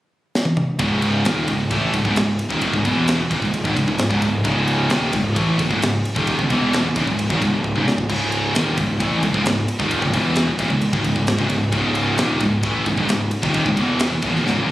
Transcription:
0.35 snare
0.45 high tom
0.57 mid tom
0.79 C#1 C#2 G#2 C#3, kick, ride
1.02 ride
1.25 D#1 D#2 A#2 D#3, snare, ride
1.48 C#1 C#2 G#2, kick, ride
1.71 A1 A2 E3 A3, kick, ride
1.93 C#1 C#2 G#2, kick, ride
2.04 C#1 C#2 G#2, kick
2.16 C#1 C#2 G#2, snare, ride
2.39 ride
2.49 D#1 D#2 A#2 D#3, kick
2.61 kick, ride
2.73 C#1 C#2 G#2, kick
2.85 E1 E2 B2 E3, kick, ride
3.08 snare, ride
3.19 muted distorted electric guitar stroke, muted picked electric bass stroke
3.30 D#1 D#2 A#2, kick, ride
3.41 C#1 C#2 G#2, kick, snare
3.54 ride
3.64 G#1 G#2 D#3, kick
3.76 C#1 C#2 G#2, kick, ride
3.88 C#1 C#2 G#2, kick
3.98 snare, ride
4.10 C#1 C#2 G#2, kick
4.21 C#1 C#2 G#2, kick, ride
4.44 C#1 C#2 G#2 C#3, kick, ride
4.68 ride
4.90 D#1 D#2 A#2 D#3, snare, ride
5.12 C#1 C#2 G#2, kick, ride
5.35 A1 A2 E3 A3, kick, ride
5.58 C#1 C#2 G#2, kick, ride
5.69 C#1 C#2 G#2, kick
5.81 C#1 C#2 G#2, snare, ride
6.05 ride
6.15 D#1 D#2 A#2 D#3, kick
6.27 kick, ride
6.39 C#1 C#2 G#2, kick
6.50 E1 E2 B2 E3, kick, ride
6.73 snare, ride
6.84 muted picked electric bass stroke, muted distorted electric guitar stroke
6.96 D#1 D#2 A#2, kick, ride
7.07 C#1 C#2 G#2, kick
7.19 ride
7.30 G#1 G#2 D#3, kick
7.41 C#1 C#2 G#2, kick, ride
7.53 C#1 C#2 G#2
7.64 kick
7.75 C#1 C#2 G#2, mid tom
7.87 C#1 C#2 G#2, snare
7.98 kick
8.10 C#1 C#2 G#2 C#3, kick, crash
8.32 ride
8.55 D#1 D#2 A#2 D#3, snare, ride
8.77 C#1 C#2 G#2, kick, ride
9.00 A1 A2 E3 A3, kick, ride
9.22 C#1 C#2 G#2, kick, ride
9.34 C#1 C#2 G#2, kick
9.45 C#1 C#2 G#2, snare, ride
9.68 ride
9.79 D#1 D#2 A#2 D#3, kick
9.91 kick, ride
10.02 C#1 C#2 G#2, kick
10.14 E1 E2 B2 E3, kick, ride
10.36 snare, ride
10.49 muted picked electric bass stroke, muted distorted electric guitar stroke
10.59 D#1 D#2 A#2, kick, ride
10.70 C#1 C#2 G#2, kick
10.81 ride
10.93 G#1 G#2 D#3, kick
11.04 C#1 C#2 G#2, kick, ride
11.16 C#1 C#2 G#2, kick
11.27 snare, ride
11.38 C#1 C#2 G#2, kick
11.49 C#1 C#2 G#2, kick, ride
11.72 C#1 C#2 G#2 C#3, kick, ride
11.95 ride
12.17 D#1 D#2 A#2 D#3, snare, ride
12.40 C#1 C#2 G#2, kick, ride
12.63 A1 A2 E3 A3, kick, ride
12.86 C#1 C#2 G#2, kick, ride
12.97 C#1 C#2 G#2, kick
13.08 C#1 C#2 G#2, snare, ride
13.31 ride
13.42 D#1 D#2 A#2 D#3, kick
13.54 kick, ride
13.66 C#1 C#2 G#2, kick
13.76 E1 E2 B2 E3, kick, ride
14.00 snare, ride
14.11 muted distorted electric guitar stroke, muted picked electric bass stroke
14.22 E1 E2 B2, kick, ride
14.34 D#1 D#2 A#2, snare
14.45 C#1 C#2 G#2, snare
14.56 D#1 D#2 A#2
14.67 C#1 C#2

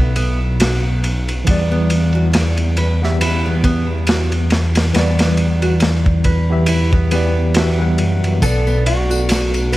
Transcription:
Already playing: B1 B2 B3 A4 D5 E5
0.16 B3, ride
0.60 F#4, snare, ride
1.04 ride
1.28 ride
1.44 E2 E3 B3, kick, ride
1.49 G3 D5
1.72 B3
1.90 ride
2.15 F#4
2.33 snare, ride
2.57 ride
2.77 B4, ride
3.02 E3 B3 G4 E5, snare
3.21 E4, ride
3.46 B3
3.64 B3, kick, ride
4.07 F#4, snare, ride
4.32 ride
4.50 snare, ride
4.75 snare, ride
4.93 E2 E3 G3 B3, snare, ride
4.99 D5
5.19 B3, snare, ride
5.37 ride
5.62 F#4, ride
5.80 snare, ride
6.06 kick
6.24 B4, kick, ride
6.50 E3 B3 G4 E5
6.66 E4, ride
6.93 B3, kick
7.11 E3 B3 G4 D5, ride
7.54 E3 B3 F#4 G4 E5, snare, ride
7.79 E3 G3 B3 F#5
7.98 F#2, ride
8.23 F#2, ride
8.40 B1 B2 B3 A4 D5, kick, ride, tambourine
8.46 D5
8.67 B3, tambourine
8.86 F#4, ride
9.10 F#4, tambourine
9.29 snare, ride, tambourine
9.54 ride, tambourine
9.72 B4, ride

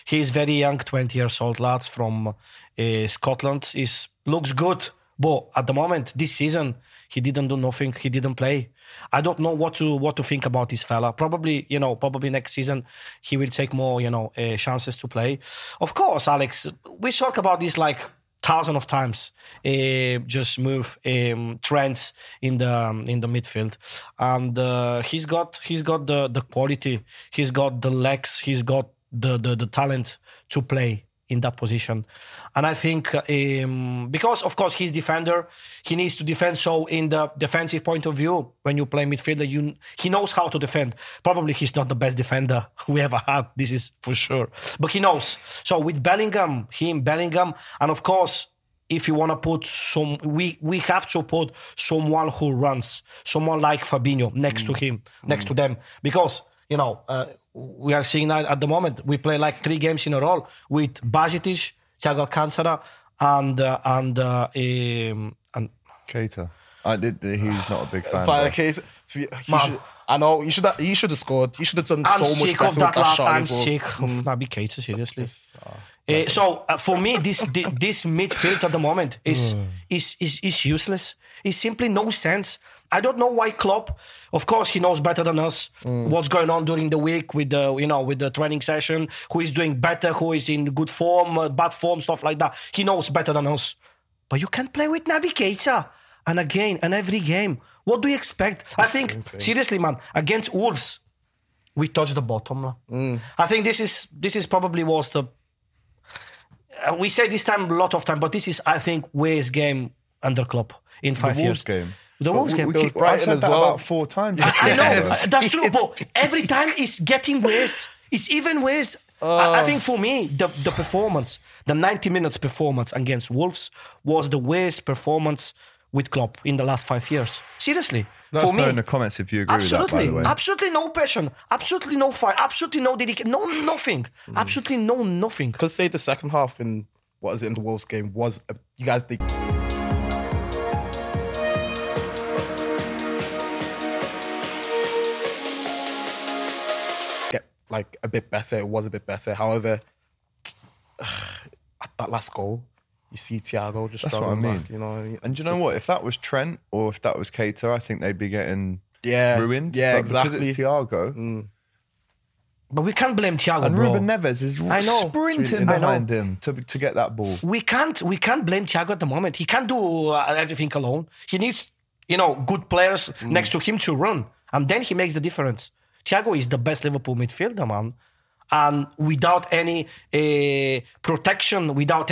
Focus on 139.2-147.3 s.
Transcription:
Already playing: G#3 C#4 D#4 F4 G#4 A#4 C#5 F5, riser
139.29 G#4, closed hi-hat
139.40 G#4 D#5
139.49 kick
139.61 G#4
139.70 G#4, closed hi-hat
139.90 G#4, kick
140.02 G#4
140.11 F5, closed hi-hat
140.23 A#4
140.32 A#3 A#4 C#5, kick
140.52 A#4, closed hi-hat
140.64 A#4
140.73 G#5, kick
140.84 A#4
140.93 A#4, closed hi-hat
141.06 A#5 C#6
141.14 A#4, kick
141.25 A#4
141.34 D#5, closed hi-hat
141.55 kick
141.75 closed hi-hat
141.96 D#4 F#4 A#4 D#5, kick, snare
142.07 D#4
142.17 closed hi-hat
142.28 D#4
142.37 C#5, kick, snare
142.48 D#4
142.58 D#4, closed hi-hat
142.69 D#4
142.78 kick, snare
142.90 D#4
142.94 F#5
142.99 D#4, closed hi-hat
143.19 D#4, kick, snare
143.31 D#4
143.40 A#4, open hi-hat
143.51 D#4
143.60 D#4, kick, snare
143.81 D#4, closed hi-hat
143.92 D#4
144.01 C#5, kick, snare
144.13 D#4
144.22 D#4, closed hi-hat
144.43 D#4, kick, snare
144.54 D#4
144.63 A#4, closed hi-hat
144.84 kick, snare
145.04 open hi-hat
145.25 G#3 C#4 F4 C#5, kick, snare
145.36 C#4
145.45 snare, closed hi-hat
145.56 C#4
145.66 F5, kick, snare
145.73 C#4 F5
145.81 G#4 D#5
145.86 C#4, snare, closed hi-hat
145.98 C#4
146.07 kick, snare
146.18 C#4
146.27 C#4, snare, closed hi-hat
146.48 C#4, kick, snare
146.59 C#4
146.69 D#5, snare, open hi-hat
146.80 F4
146.89 A#3 F4 A#4, kick, snare
147.00 snare
147.10 F4, snare, closed hi-hat
147.21 F4, snare

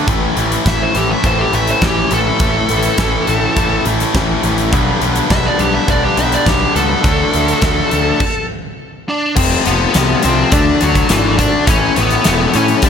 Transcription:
0.07 A1 A2 E3 A3 C#4 E4, kick, closed hi-hat
0.36 A1 A2 E3 A3 C#4 E4, closed hi-hat
0.52 closed hi-hat
0.64 A1 A2 E3 A3 C#4 E4, kick, snare, closed hi-hat
0.68 E5
0.83 C5
0.94 A1 A2 E3 A3 C#4 E4 G4, closed hi-hat
1.12 E5
1.22 A1 A2 E3 A3 C#4 E4 C5, kick, closed hi-hat
1.41 G4
1.51 A1 A2 E3 A3 C#4 E4 E5, closed hi-hat
1.67 C5, closed hi-hat
1.81 A1 A2 E3 A3 C#4 E4 G4, kick, snare, closed hi-hat
2.10 A1 A2 E3 A3 C#4 E4 A4, closed hi-hat
2.40 A1 A2 E3 A3 C#4 E4, kick, closed hi-hat
2.69 A1 A2 E3 A3 C#4 E4, closed hi-hat
2.83 closed hi-hat
2.98 A1 A2 E3 A3 C#4 E4, kick, snare, closed hi-hat
3.27 A1 A2 E3 A3 C#4 E4, closed hi-hat
3.56 A1 A2 E3 A3 C#4 E4, kick, closed hi-hat
3.85 A1 A2 E3 A3 C#4 E4, closed hi-hat
4.00 snare, closed hi-hat
4.15 A1 A2 E3 A3 C#4 E4, kick, snare, closed hi-hat
4.43 A1 A2 E3 A3 C#4 E4, closed hi-hat
4.58 closed hi-hat
4.71 B1 G2 B2 D3 G3 B3 D4, kick, closed hi-hat
5.00 B1 G2 B2 D3 G3 B3 D4, closed hi-hat
5.16 closed hi-hat
5.30 B1 G2 B2 D3 G3 B3 D4 E5, kick, snare, closed hi-hat
5.46 D5
5.58 B1 G2 B2 D3 G3 B3 D4 G4, closed hi-hat
5.74 E5
5.87 B1 G2 B2 D3 G3 B3 D4 D5, kick, closed hi-hat
6.05 G4
6.16 B1 G2 B2 D3 G3 B3 D4 E5, closed hi-hat
6.32 D5, closed hi-hat
6.45 B1 G2 B2 D3 G3 B3 D4 G4, kick, snare, closed hi-hat
6.74 C#2 G2 B2 D3 G3 B3 D4 A4, closed hi-hat
7.04 D2 D3 F#3 A3 D4, kick, closed hi-hat
7.34 D2 D3 F#3 A3 D4, closed hi-hat
7.48 closed hi-hat
7.62 D2 D3 F#3 A3 D4, kick, snare, closed hi-hat
7.91 D2 D3 F#3 A3 D4, closed hi-hat
8.20 kick, crash
9.09 D4 D5
9.36 F1 F2 C3 F3 C4 F4 A4 C5 A5, kick, crash
9.64 F1 F2 C3 F3 B3 B4, closed hi-hat
9.94 C2 F2 C3 F3, snare, closed hi-hat
10.23 C2 F2 C3 F3 C4 C5, closed hi-hat
10.52 D2 D3 A3 D4 F#4 D5, kick, closed hi-hat
10.81 D2 D3 F#3 A3 D4 F#4, closed hi-hat
10.95 kick, closed hi-hat
11.09 G#1 D3 E3 A3 D4 E4, snare, closed hi-hat
11.38 D3 A3 D4 D5, kick, closed hi-hat
11.67 A1 A2 E3 A3 C#4 A4 C#5 E5 B5, kick, closed hi-hat
11.95 A1 A2 E3 A3 B3 B4, closed hi-hat
12.10 closed hi-hat
12.24 E1 A2 E3 A3, snare, closed hi-hat
12.53 A2 E3 A3 C#4 C#5, closed hi-hat
12.68 closed hi-hat
12.82 G1 G2 D3 G3 D4 B4 D5 D6, kick, closed hi-hat

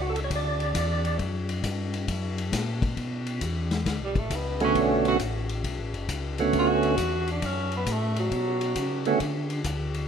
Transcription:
Already playing: C#2
0.01 F#4
0.10 A4
0.16 ride
0.24 C#5
0.30 D2, kick, ride
0.35 D5
0.60 ride
0.74 E2, kick, hi-hat pedal, ride
1.05 ride
1.19 F#2, kick, ride
1.49 ride
1.63 G2, kick, hi-hat pedal, ride
1.94 ride
2.08 F#2, kick, ride
2.38 ride
2.52 A#2, kick, snare, hi-hat pedal, ride
2.82 kick, ride
2.97 B2, kick, ride
3.27 ride
3.41 E2, kick, hi-hat pedal, ride
3.71 snare, ride
3.85 D2, kick, snare, ride
4.00 B1
4.04 G3
4.15 A1 A3, kick, ride
4.30 C#2, kick, hi-hat pedal, ride
4.35 B3
4.60 D3 A3 B3 C#4 F#4, ride
4.75 B1, kick, ride
4.79 D4
5.05 F#4, ride
5.19 A1, kick, hi-hat pedal, ride
5.49 ride
5.64 B1, kick, ride
5.79 A1
5.93 F#1, ride
6.08 C#2, kick, hi-hat pedal, ride
6.38 D3 A3 B3 C#4 F#4, ride
6.53 D2, kick, ride
6.59 F#4
6.83 ride
6.97 E2, kick, hi-hat pedal, ride
7.28 D4, ride
7.42 F#2 C#4, kick, ride
7.72 ride
7.76 B3
7.86 A2, kick, hi-hat pedal, ride
7.92 A3
8.16 F#3, ride
8.31 B2, kick, ride
8.61 ride
8.75 C#3, kick, hi-hat pedal, ride
9.05 D3 A3 B3 C#4 F#4, ride
9.20 D3, kick, ride
9.50 ride
9.64 D2, kick, hi-hat pedal, ride
9.94 ride

